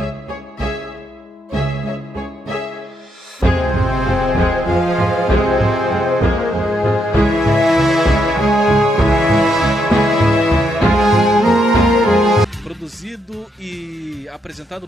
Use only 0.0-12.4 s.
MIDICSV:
0, 0, Header, 1, 14, 480
1, 0, Start_track
1, 0, Key_signature, -4, "minor"
1, 0, Tempo, 625000
1, 1176, Time_signature, 3, 2, 24, 8
1, 4062, Tempo, 614754
1, 9649, End_track
2, 0, Start_track
2, 0, Title_t, "Flute"
2, 0, Program_c, 0, 73
2, 2628, Note_on_c, 0, 72, 78
2, 3581, Note_on_c, 0, 77, 82
2, 3593, Note_off_c, 0, 72, 0
2, 4047, Note_off_c, 0, 77, 0
2, 4052, Note_on_c, 0, 72, 78
2, 4787, Note_on_c, 0, 70, 70
2, 4799, Note_off_c, 0, 72, 0
2, 5016, Note_on_c, 0, 68, 87
2, 5028, Note_off_c, 0, 70, 0
2, 5501, Note_off_c, 0, 68, 0
2, 5506, Note_on_c, 0, 76, 91
2, 6474, Note_on_c, 0, 80, 88
2, 6486, Note_off_c, 0, 76, 0
2, 6953, Note_off_c, 0, 80, 0
2, 6958, Note_on_c, 0, 76, 100
2, 7650, Note_off_c, 0, 76, 0
2, 7655, Note_on_c, 0, 76, 87
2, 8149, Note_off_c, 0, 76, 0
2, 8382, Note_on_c, 0, 80, 105
2, 8831, Note_off_c, 0, 80, 0
2, 8858, Note_on_c, 0, 82, 95
2, 9331, Note_off_c, 0, 82, 0
2, 9354, Note_on_c, 0, 80, 105
2, 9649, Note_off_c, 0, 80, 0
2, 9649, End_track
3, 0, Start_track
3, 0, Title_t, "Violin section"
3, 0, Program_c, 1, 48
3, 218, Note_on_c, 1, 68, 35
3, 280, Note_off_c, 1, 68, 0
3, 453, Note_on_c, 1, 73, 48
3, 676, Note_off_c, 1, 73, 0
3, 1176, Note_on_c, 1, 73, 45
3, 1401, Note_off_c, 1, 73, 0
3, 1418, Note_on_c, 1, 73, 34
3, 1479, Note_off_c, 1, 73, 0
3, 1661, Note_on_c, 1, 68, 30
3, 1723, Note_off_c, 1, 68, 0
3, 1907, Note_on_c, 1, 73, 41
3, 2130, Note_off_c, 1, 73, 0
3, 2629, Note_on_c, 1, 72, 92
3, 3557, Note_off_c, 1, 72, 0
3, 3592, Note_on_c, 1, 77, 83
3, 4056, Note_off_c, 1, 77, 0
3, 4066, Note_on_c, 1, 72, 81
3, 4788, Note_off_c, 1, 72, 0
3, 4797, Note_on_c, 1, 70, 70
3, 5032, Note_off_c, 1, 70, 0
3, 5035, Note_on_c, 1, 68, 78
3, 5517, Note_off_c, 1, 68, 0
3, 5518, Note_on_c, 1, 76, 100
3, 6477, Note_off_c, 1, 76, 0
3, 6477, Note_on_c, 1, 80, 95
3, 6945, Note_off_c, 1, 80, 0
3, 6952, Note_on_c, 1, 76, 100
3, 7666, Note_off_c, 1, 76, 0
3, 7675, Note_on_c, 1, 76, 94
3, 8371, Note_off_c, 1, 76, 0
3, 8382, Note_on_c, 1, 80, 110
3, 8853, Note_off_c, 1, 80, 0
3, 8864, Note_on_c, 1, 82, 105
3, 9334, Note_off_c, 1, 82, 0
3, 9341, Note_on_c, 1, 80, 111
3, 9649, Note_off_c, 1, 80, 0
3, 9649, End_track
4, 0, Start_track
4, 0, Title_t, "Violin section"
4, 0, Program_c, 2, 48
4, 222, Note_on_c, 2, 73, 34
4, 283, Note_off_c, 2, 73, 0
4, 461, Note_on_c, 2, 76, 45
4, 680, Note_off_c, 2, 76, 0
4, 1181, Note_on_c, 2, 76, 44
4, 1404, Note_off_c, 2, 76, 0
4, 1430, Note_on_c, 2, 76, 29
4, 1491, Note_off_c, 2, 76, 0
4, 1670, Note_on_c, 2, 73, 31
4, 1732, Note_off_c, 2, 73, 0
4, 1898, Note_on_c, 2, 76, 41
4, 2126, Note_off_c, 2, 76, 0
4, 2623, Note_on_c, 2, 72, 68
4, 5479, Note_off_c, 2, 72, 0
4, 5515, Note_on_c, 2, 73, 72
4, 8382, Note_on_c, 2, 72, 89
4, 8383, Note_off_c, 2, 73, 0
4, 9649, Note_off_c, 2, 72, 0
4, 9649, End_track
5, 0, Start_track
5, 0, Title_t, "Woodwind section"
5, 0, Program_c, 3, 71
5, 2632, Note_on_c, 3, 72, 67
5, 2634, Note_on_c, 3, 68, 75
5, 2635, Note_on_c, 3, 56, 77
5, 2636, Note_on_c, 3, 80, 80
5, 5483, Note_off_c, 3, 72, 0
5, 5484, Note_off_c, 3, 68, 0
5, 5485, Note_off_c, 3, 56, 0
5, 5485, Note_off_c, 3, 80, 0
5, 5509, Note_on_c, 3, 56, 81
5, 5511, Note_on_c, 3, 68, 73
5, 5511, Note_on_c, 3, 73, 73
5, 5511, Note_on_c, 3, 80, 81
5, 8348, Note_off_c, 3, 56, 0
5, 8349, Note_off_c, 3, 68, 0
5, 8349, Note_off_c, 3, 80, 0
5, 8370, Note_on_c, 3, 60, 89
5, 8373, Note_on_c, 3, 65, 84
5, 8373, Note_on_c, 3, 84, 87
5, 8377, Note_on_c, 3, 72, 89
5, 8380, Note_off_c, 3, 73, 0
5, 9649, Note_off_c, 3, 60, 0
5, 9649, Note_off_c, 3, 65, 0
5, 9649, Note_off_c, 3, 72, 0
5, 9649, Note_off_c, 3, 84, 0
5, 9649, End_track
6, 0, Start_track
6, 0, Title_t, "French horn section"
6, 0, Program_c, 4, 60
6, 0, Note_on_c, 4, 56, 52
6, 0, Note_on_c, 4, 64, 49
6, 2354, Note_off_c, 4, 56, 0
6, 2355, Note_off_c, 4, 64, 0
6, 2628, Note_on_c, 4, 60, 92
6, 3556, Note_off_c, 4, 60, 0
6, 3586, Note_on_c, 4, 65, 103
6, 4058, Note_on_c, 4, 60, 92
6, 4063, Note_off_c, 4, 65, 0
6, 4770, Note_off_c, 4, 60, 0
6, 4781, Note_on_c, 4, 58, 88
6, 5024, Note_off_c, 4, 58, 0
6, 5028, Note_on_c, 4, 56, 99
6, 5514, Note_off_c, 4, 56, 0
6, 5514, Note_on_c, 4, 64, 100
6, 6455, Note_off_c, 4, 64, 0
6, 6474, Note_on_c, 4, 68, 122
6, 6943, Note_on_c, 4, 64, 119
6, 6953, Note_off_c, 4, 68, 0
6, 7649, Note_off_c, 4, 64, 0
6, 7660, Note_on_c, 4, 64, 122
6, 8240, Note_off_c, 4, 64, 0
6, 8373, Note_on_c, 4, 68, 106
6, 8848, Note_off_c, 4, 68, 0
6, 8862, Note_on_c, 4, 70, 114
6, 9332, Note_on_c, 4, 68, 127
6, 9343, Note_off_c, 4, 70, 0
6, 9649, Note_off_c, 4, 68, 0
6, 9649, End_track
7, 0, Start_track
7, 0, Title_t, "Trumpet"
7, 0, Program_c, 5, 56
7, 2624, Note_on_c, 5, 60, 96
7, 3554, Note_off_c, 5, 60, 0
7, 3580, Note_on_c, 5, 65, 75
7, 4058, Note_on_c, 5, 60, 94
7, 4070, Note_off_c, 5, 65, 0
7, 4791, Note_on_c, 5, 58, 74
7, 4803, Note_off_c, 5, 60, 0
7, 5027, Note_on_c, 5, 56, 73
7, 5039, Note_off_c, 5, 58, 0
7, 5505, Note_off_c, 5, 56, 0
7, 5510, Note_on_c, 5, 64, 111
7, 6469, Note_on_c, 5, 68, 88
7, 6480, Note_off_c, 5, 64, 0
7, 6940, Note_off_c, 5, 68, 0
7, 6945, Note_on_c, 5, 64, 109
7, 7650, Note_off_c, 5, 64, 0
7, 7668, Note_on_c, 5, 64, 102
7, 8155, Note_off_c, 5, 64, 0
7, 8377, Note_on_c, 5, 68, 110
7, 8859, Note_on_c, 5, 70, 96
7, 8871, Note_off_c, 5, 68, 0
7, 9341, Note_on_c, 5, 68, 116
7, 9353, Note_off_c, 5, 70, 0
7, 9649, Note_off_c, 5, 68, 0
7, 9649, End_track
8, 0, Start_track
8, 0, Title_t, "Viola section"
8, 0, Program_c, 6, 48
8, 217, Note_on_c, 6, 68, 38
8, 279, Note_off_c, 6, 68, 0
8, 465, Note_on_c, 6, 68, 44
8, 682, Note_off_c, 6, 68, 0
8, 1185, Note_on_c, 6, 68, 46
8, 1406, Note_off_c, 6, 68, 0
8, 1418, Note_on_c, 6, 68, 32
8, 1479, Note_off_c, 6, 68, 0
8, 1654, Note_on_c, 6, 68, 35
8, 1716, Note_off_c, 6, 68, 0
8, 1913, Note_on_c, 6, 68, 41
8, 2133, Note_off_c, 6, 68, 0
8, 2636, Note_on_c, 6, 56, 73
8, 2636, Note_on_c, 6, 68, 83
8, 2854, Note_off_c, 6, 56, 0
8, 2855, Note_off_c, 6, 68, 0
8, 2881, Note_on_c, 6, 68, 52
8, 2883, Note_on_c, 6, 56, 52
8, 2943, Note_off_c, 6, 68, 0
8, 2945, Note_off_c, 6, 56, 0
8, 3117, Note_on_c, 6, 56, 60
8, 3118, Note_on_c, 6, 65, 53
8, 3179, Note_off_c, 6, 56, 0
8, 3180, Note_off_c, 6, 65, 0
8, 3358, Note_on_c, 6, 56, 80
8, 3362, Note_on_c, 6, 68, 73
8, 3577, Note_off_c, 6, 56, 0
8, 3579, Note_off_c, 6, 68, 0
8, 3595, Note_on_c, 6, 68, 53
8, 3597, Note_on_c, 6, 56, 60
8, 3656, Note_off_c, 6, 68, 0
8, 3659, Note_off_c, 6, 56, 0
8, 3831, Note_on_c, 6, 56, 67
8, 3832, Note_on_c, 6, 65, 69
8, 3892, Note_off_c, 6, 56, 0
8, 3893, Note_off_c, 6, 65, 0
8, 4071, Note_on_c, 6, 68, 78
8, 4072, Note_on_c, 6, 56, 83
8, 4292, Note_off_c, 6, 56, 0
8, 4292, Note_off_c, 6, 68, 0
8, 4313, Note_on_c, 6, 56, 46
8, 4313, Note_on_c, 6, 68, 53
8, 4376, Note_off_c, 6, 56, 0
8, 4376, Note_off_c, 6, 68, 0
8, 4559, Note_on_c, 6, 56, 70
8, 4566, Note_on_c, 6, 65, 58
8, 4622, Note_off_c, 6, 56, 0
8, 4628, Note_off_c, 6, 65, 0
8, 4792, Note_on_c, 6, 68, 72
8, 4797, Note_on_c, 6, 56, 77
8, 5013, Note_off_c, 6, 68, 0
8, 5016, Note_off_c, 6, 56, 0
8, 5033, Note_on_c, 6, 68, 53
8, 5037, Note_on_c, 6, 56, 53
8, 5095, Note_off_c, 6, 68, 0
8, 5099, Note_off_c, 6, 56, 0
8, 5274, Note_on_c, 6, 56, 63
8, 5277, Note_on_c, 6, 65, 68
8, 5337, Note_off_c, 6, 56, 0
8, 5339, Note_off_c, 6, 65, 0
8, 5511, Note_on_c, 6, 68, 86
8, 5516, Note_on_c, 6, 56, 76
8, 5737, Note_off_c, 6, 68, 0
8, 5740, Note_off_c, 6, 56, 0
8, 5759, Note_on_c, 6, 56, 56
8, 5759, Note_on_c, 6, 68, 59
8, 5821, Note_off_c, 6, 56, 0
8, 5821, Note_off_c, 6, 68, 0
8, 6000, Note_on_c, 6, 56, 54
8, 6001, Note_on_c, 6, 64, 64
8, 6062, Note_off_c, 6, 56, 0
8, 6064, Note_off_c, 6, 64, 0
8, 6235, Note_on_c, 6, 68, 74
8, 6237, Note_on_c, 6, 56, 74
8, 6458, Note_off_c, 6, 68, 0
8, 6459, Note_off_c, 6, 56, 0
8, 6481, Note_on_c, 6, 68, 63
8, 6483, Note_on_c, 6, 56, 61
8, 6544, Note_off_c, 6, 68, 0
8, 6545, Note_off_c, 6, 56, 0
8, 6715, Note_on_c, 6, 56, 68
8, 6718, Note_on_c, 6, 64, 65
8, 6778, Note_off_c, 6, 56, 0
8, 6780, Note_off_c, 6, 64, 0
8, 6951, Note_on_c, 6, 56, 83
8, 6952, Note_on_c, 6, 68, 76
8, 7174, Note_off_c, 6, 56, 0
8, 7174, Note_off_c, 6, 68, 0
8, 7189, Note_on_c, 6, 68, 64
8, 7191, Note_on_c, 6, 56, 64
8, 7251, Note_off_c, 6, 68, 0
8, 7253, Note_off_c, 6, 56, 0
8, 7424, Note_on_c, 6, 64, 72
8, 7428, Note_on_c, 6, 56, 59
8, 7487, Note_off_c, 6, 64, 0
8, 7490, Note_off_c, 6, 56, 0
8, 7667, Note_on_c, 6, 56, 83
8, 7671, Note_on_c, 6, 68, 93
8, 7888, Note_off_c, 6, 56, 0
8, 7890, Note_off_c, 6, 68, 0
8, 7911, Note_on_c, 6, 68, 74
8, 7912, Note_on_c, 6, 56, 76
8, 7973, Note_off_c, 6, 68, 0
8, 7975, Note_off_c, 6, 56, 0
8, 8146, Note_on_c, 6, 64, 83
8, 8147, Note_on_c, 6, 56, 69
8, 8208, Note_off_c, 6, 64, 0
8, 8210, Note_off_c, 6, 56, 0
8, 8380, Note_on_c, 6, 56, 96
8, 8384, Note_on_c, 6, 65, 103
8, 8604, Note_off_c, 6, 56, 0
8, 8606, Note_off_c, 6, 65, 0
8, 8629, Note_on_c, 6, 65, 62
8, 8632, Note_on_c, 6, 56, 66
8, 8692, Note_off_c, 6, 65, 0
8, 8695, Note_off_c, 6, 56, 0
8, 8864, Note_on_c, 6, 56, 72
8, 8865, Note_on_c, 6, 60, 79
8, 8926, Note_off_c, 6, 56, 0
8, 8928, Note_off_c, 6, 60, 0
8, 9100, Note_on_c, 6, 65, 92
8, 9105, Note_on_c, 6, 56, 92
8, 9325, Note_off_c, 6, 65, 0
8, 9327, Note_off_c, 6, 56, 0
8, 9342, Note_on_c, 6, 65, 70
8, 9348, Note_on_c, 6, 56, 74
8, 9404, Note_off_c, 6, 65, 0
8, 9410, Note_off_c, 6, 56, 0
8, 9581, Note_on_c, 6, 56, 81
8, 9584, Note_on_c, 6, 60, 83
8, 9644, Note_off_c, 6, 56, 0
8, 9646, Note_off_c, 6, 60, 0
8, 9649, End_track
9, 0, Start_track
9, 0, Title_t, "Trombone section"
9, 0, Program_c, 7, 61
9, 2625, Note_on_c, 7, 53, 82
9, 2630, Note_on_c, 7, 56, 73
9, 5480, Note_off_c, 7, 53, 0
9, 5483, Note_off_c, 7, 56, 0
9, 5524, Note_on_c, 7, 49, 82
9, 5530, Note_on_c, 7, 56, 79
9, 8244, Note_off_c, 7, 49, 0
9, 8244, Note_off_c, 7, 56, 0
9, 8377, Note_on_c, 7, 53, 100
9, 8380, Note_on_c, 7, 48, 94
9, 9649, Note_off_c, 7, 48, 0
9, 9649, Note_off_c, 7, 53, 0
9, 9649, End_track
10, 0, Start_track
10, 0, Title_t, "Cello section"
10, 0, Program_c, 8, 48
10, 221, Note_on_c, 8, 37, 34
10, 282, Note_off_c, 8, 37, 0
10, 456, Note_on_c, 8, 37, 51
10, 517, Note_off_c, 8, 37, 0
10, 1173, Note_on_c, 8, 37, 47
10, 1234, Note_off_c, 8, 37, 0
10, 1420, Note_on_c, 8, 37, 32
10, 1482, Note_off_c, 8, 37, 0
10, 1653, Note_on_c, 8, 37, 29
10, 1714, Note_off_c, 8, 37, 0
10, 1897, Note_on_c, 8, 37, 44
10, 1959, Note_off_c, 8, 37, 0
10, 2623, Note_on_c, 8, 48, 75
10, 3554, Note_off_c, 8, 48, 0
10, 3580, Note_on_c, 8, 53, 87
10, 4059, Note_on_c, 8, 48, 82
10, 4060, Note_off_c, 8, 53, 0
10, 4770, Note_off_c, 8, 48, 0
10, 4784, Note_on_c, 8, 46, 70
10, 5022, Note_on_c, 8, 44, 71
10, 5026, Note_off_c, 8, 46, 0
10, 5508, Note_on_c, 8, 52, 96
10, 5510, Note_off_c, 8, 44, 0
10, 6453, Note_off_c, 8, 52, 0
10, 6474, Note_on_c, 8, 56, 89
10, 6951, Note_on_c, 8, 52, 103
10, 6953, Note_off_c, 8, 56, 0
10, 7653, Note_off_c, 8, 52, 0
10, 7664, Note_on_c, 8, 52, 92
10, 8365, Note_off_c, 8, 52, 0
10, 8379, Note_on_c, 8, 56, 107
10, 8855, Note_on_c, 8, 58, 96
10, 8861, Note_off_c, 8, 56, 0
10, 9339, Note_off_c, 8, 58, 0
10, 9344, Note_on_c, 8, 56, 107
10, 9649, Note_off_c, 8, 56, 0
10, 9649, End_track
11, 0, Start_track
11, 0, Title_t, "Double bass section"
11, 0, Program_c, 10, 48
11, 1174, Note_on_c, 10, 37, 48
11, 1401, Note_off_c, 10, 37, 0
11, 2628, Note_on_c, 10, 41, 75
11, 2690, Note_off_c, 10, 41, 0
11, 2868, Note_on_c, 10, 41, 57
11, 2929, Note_off_c, 10, 41, 0
11, 3107, Note_on_c, 10, 41, 57
11, 3169, Note_off_c, 10, 41, 0
11, 3342, Note_on_c, 10, 41, 85
11, 3403, Note_off_c, 10, 41, 0
11, 3585, Note_on_c, 10, 41, 63
11, 3647, Note_off_c, 10, 41, 0
11, 3826, Note_on_c, 10, 41, 52
11, 3887, Note_off_c, 10, 41, 0
11, 4062, Note_on_c, 10, 41, 81
11, 4125, Note_off_c, 10, 41, 0
11, 4304, Note_on_c, 10, 41, 49
11, 4366, Note_off_c, 10, 41, 0
11, 4544, Note_on_c, 10, 41, 57
11, 4607, Note_off_c, 10, 41, 0
11, 4790, Note_on_c, 10, 41, 84
11, 4853, Note_off_c, 10, 41, 0
11, 5023, Note_on_c, 10, 41, 56
11, 5086, Note_off_c, 10, 41, 0
11, 5269, Note_on_c, 10, 41, 59
11, 5331, Note_off_c, 10, 41, 0
11, 5514, Note_on_c, 10, 37, 87
11, 5576, Note_off_c, 10, 37, 0
11, 5752, Note_on_c, 10, 37, 61
11, 5814, Note_off_c, 10, 37, 0
11, 5999, Note_on_c, 10, 37, 60
11, 6061, Note_off_c, 10, 37, 0
11, 6240, Note_on_c, 10, 37, 84
11, 6303, Note_off_c, 10, 37, 0
11, 6482, Note_on_c, 10, 37, 56
11, 6545, Note_off_c, 10, 37, 0
11, 6719, Note_on_c, 10, 37, 60
11, 6781, Note_off_c, 10, 37, 0
11, 6951, Note_on_c, 10, 37, 90
11, 7013, Note_off_c, 10, 37, 0
11, 7189, Note_on_c, 10, 37, 68
11, 7252, Note_off_c, 10, 37, 0
11, 7434, Note_on_c, 10, 37, 73
11, 7496, Note_off_c, 10, 37, 0
11, 7668, Note_on_c, 10, 37, 93
11, 7730, Note_off_c, 10, 37, 0
11, 7905, Note_on_c, 10, 37, 67
11, 7968, Note_off_c, 10, 37, 0
11, 8145, Note_on_c, 10, 37, 68
11, 8207, Note_off_c, 10, 37, 0
11, 8384, Note_on_c, 10, 41, 96
11, 8447, Note_off_c, 10, 41, 0
11, 8623, Note_on_c, 10, 41, 63
11, 8685, Note_off_c, 10, 41, 0
11, 8866, Note_on_c, 10, 41, 67
11, 8929, Note_off_c, 10, 41, 0
11, 9108, Note_on_c, 10, 41, 102
11, 9171, Note_off_c, 10, 41, 0
11, 9351, Note_on_c, 10, 41, 76
11, 9413, Note_off_c, 10, 41, 0
11, 9590, Note_on_c, 10, 41, 67
11, 9649, Note_off_c, 10, 41, 0
11, 9649, End_track
12, 0, Start_track
12, 0, Title_t, "Reverse cymbal"
12, 0, Program_c, 11, 119
12, 1175, Note_on_c, 11, 60, 42
12, 2629, Note_off_c, 11, 60, 0
12, 9649, End_track
13, 0, Start_track
13, 0, Title_t, "Sub drop"
13, 0, Program_c, 12, 103
13, 2628, Note_on_c, 12, 60, 79
13, 4063, Note_off_c, 12, 60, 0
13, 9649, End_track
14, 0, Start_track
14, 0, Title_t, "Taiko and cinematic ensemble drums"
14, 459, Note_on_c, 9, 41, 30
14, 536, Note_off_c, 9, 41, 0
14, 2631, Note_on_c, 9, 41, 80
14, 2708, Note_off_c, 9, 41, 0
14, 2870, Note_on_c, 9, 45, 52
14, 2947, Note_off_c, 9, 45, 0
14, 3339, Note_on_c, 9, 41, 75
14, 3416, Note_off_c, 9, 41, 0
14, 3828, Note_on_c, 9, 45, 49
14, 3904, Note_off_c, 9, 45, 0
14, 4062, Note_on_c, 9, 41, 91
14, 4140, Note_off_c, 9, 41, 0
14, 4309, Note_on_c, 9, 45, 54
14, 4387, Note_off_c, 9, 45, 0
14, 4784, Note_on_c, 9, 41, 80
14, 4862, Note_off_c, 9, 41, 0
14, 5269, Note_on_c, 9, 45, 45
14, 5347, Note_off_c, 9, 45, 0
14, 5510, Note_on_c, 9, 41, 80
14, 5588, Note_off_c, 9, 41, 0
14, 5752, Note_on_c, 9, 45, 57
14, 5830, Note_off_c, 9, 45, 0
14, 6232, Note_on_c, 9, 41, 91
14, 6310, Note_off_c, 9, 41, 0
14, 6712, Note_on_c, 9, 45, 54
14, 6790, Note_off_c, 9, 45, 0
14, 6952, Note_on_c, 9, 41, 90
14, 7030, Note_off_c, 9, 41, 0
14, 7191, Note_on_c, 9, 45, 58
14, 7269, Note_off_c, 9, 45, 0
14, 7673, Note_on_c, 9, 48, 80
14, 7751, Note_off_c, 9, 48, 0
14, 7901, Note_on_c, 9, 45, 89
14, 7979, Note_off_c, 9, 45, 0
14, 8139, Note_on_c, 9, 43, 83
14, 8217, Note_off_c, 9, 43, 0
14, 8382, Note_on_c, 9, 41, 95
14, 8460, Note_off_c, 9, 41, 0
14, 8620, Note_on_c, 9, 45, 55
14, 8698, Note_off_c, 9, 45, 0
14, 9101, Note_on_c, 9, 41, 83
14, 9179, Note_off_c, 9, 41, 0
14, 9585, Note_on_c, 9, 45, 57
14, 9649, Note_off_c, 9, 45, 0
14, 9649, End_track
0, 0, End_of_file